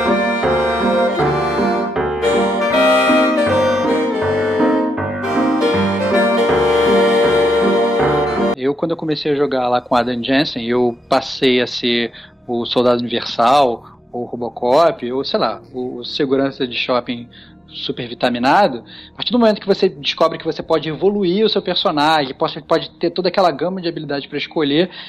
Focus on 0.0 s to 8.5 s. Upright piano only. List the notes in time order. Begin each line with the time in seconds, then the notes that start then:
0.05 G3 A#3 F4
0.43 D2
0.80 G3 A#3 F4
1.19 D2 D3
1.57 G3 A#3 F4
1.96 D2
2.33 G3 A#3 F4
2.70 C2
3.07 A#3 C4 D#4
3.46 G1
3.83 A#3 C4 D#4
4.21 G1
4.59 A#3 C4 D#4
4.97 G1
5.35 A#3 C4 D#4
5.73 G2
6.10 G3 A#3 F4
6.49 D2
6.86 G3 A#3 F4
7.24 D2
7.61 G3 A#3 F4
7.99 D2 D3
8.36 G3 A#3 F4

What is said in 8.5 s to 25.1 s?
Eu quando eu comecei a jogar lá com Adam Jensen, eu passei a ser o Soldado Universal, ou Robocop, ou sei lá, o, segurança de shopping super vitaminado, a partir do momento que você descobre que você pode evoluir o seu personagem, pode, pode ter toda aquela gama de habilidades para escolher,